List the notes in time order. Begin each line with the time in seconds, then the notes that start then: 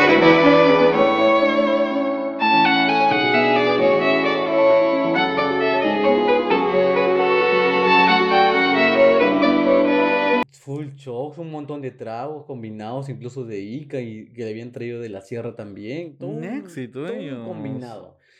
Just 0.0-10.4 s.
Already playing: D2 D4 F#4 B4
0.00 B4
0.08 E4
0.20 E2 E4 B4 D5
0.43 D4
0.68 C#4 G#4 B4
0.80 B3
0.92 A2 A3 C#5
1.18 E4
1.42 D4
1.67 E4
1.91 C#4
2.17 E4
2.40 A2 C#4 A5
2.53 E3
2.64 C#4 F#5
2.76 E4
2.88 A4 G#5
3.00 C#5
3.10 B1 G#4 F#5
3.23 B2
3.34 B3 E5
3.44 D4
3.56 G#4 D5
3.67 B4
3.78 A1 F#4 C#5
3.89 E2
4.01 C#4 E5
4.12 E4
4.23 A4 D5
4.35 C#5
4.46 E4 A4 C#5 E5
4.58 A5
4.69 F#4 C#5
4.81 E4
4.93 C#4 E4
5.04 E2
5.15 F#2 A4 F#5
5.27 C#3
5.37 C#4 D5
5.50 F#4
5.60 A4 E5
5.73 C#5
5.81 G#2 G#4 D#5
5.95 G#3
6.04 B3 C#5
6.17 F4
6.28 B4
6.39 F4
6.50 F#2 F#4 A4
6.62 C#3
6.73 F#3 C#5
6.85 F#4
6.95 B4 C#5
7.07 F#4
7.17 A4 B4 F#5
7.30 C#6
7.41 F#4
7.52 F#3
7.63 C#3
7.74 F#3
7.85 F#2 A4 A5
7.98 F#3
8.08 A3 F#5
8.20 F#4
8.31 D5 G5
8.43 A4
8.53 F#2 A#4 F#5
8.66 C#3
8.76 A#3 E5
8.88 E4
8.97 C#5
9.10 A#4
9.20 G2 E4 G4 B4
9.32 D3
9.42 B3 D5
9.55 D4
9.65 B4 C#5
9.78 D4
9.87 D4 E4 B4 D5
10.00 B5
10.11 D4 B4
10.22 D4
10.32 B3 E4